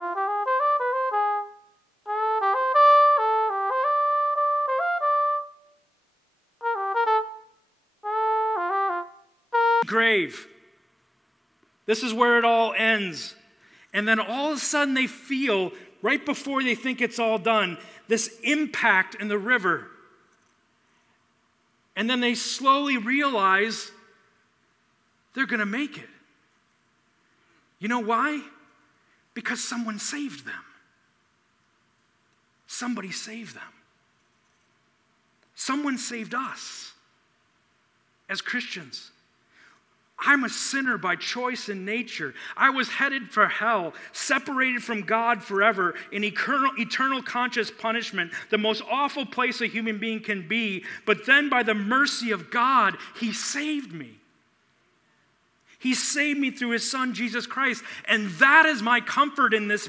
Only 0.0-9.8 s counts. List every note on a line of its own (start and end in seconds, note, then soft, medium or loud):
0.00 0.14 F4 medium
0.15 0.29 G4 medium
0.28 0.45 G#4 medium
0.46 0.61 C5 medium
0.60 0.78 D5 medium
0.80 0.94 B4 medium
0.93 1.11 C5 medium
1.12 1.40 G#4 medium
2.08 2.37 A4 medium
2.41 2.56 G4 medium
2.54 2.73 C5 medium
2.74 3.20 D5 loud
3.18 3.51 A4 medium
3.50 3.72 G4 medium
3.71 3.85 C5 medium
3.84 4.34 D5 medium
4.36 4.64 D5 medium
4.68 4.81 C5 medium
4.80 4.99 F5 medium
5.00 5.40 D5 medium
6.63 6.77 A#4 medium
6.75 6.94 G4 medium
6.94 7.04 A#4 medium
7.06 7.18 A4 medium
8.05 8.58 A4 medium
8.57 8.72 F4 medium
8.70 8.91 G4 medium
8.89 9.00 F4 medium
9.54 9.82 A#4 loud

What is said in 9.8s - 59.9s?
grave. This is where it all ends. And then all of a sudden they feel right before they think it's all done, this impact in the river. And then they slowly realize they're going to make it. You know why? Because someone saved them. Somebody saved them. Someone saved us as Christians. I'm a sinner by choice and nature. I was headed for hell, separated from God forever in eternal, eternal conscious punishment, the most awful place a human being can be. But then, by the mercy of God, He saved me. He saved me through His Son, Jesus Christ. And that is my comfort in this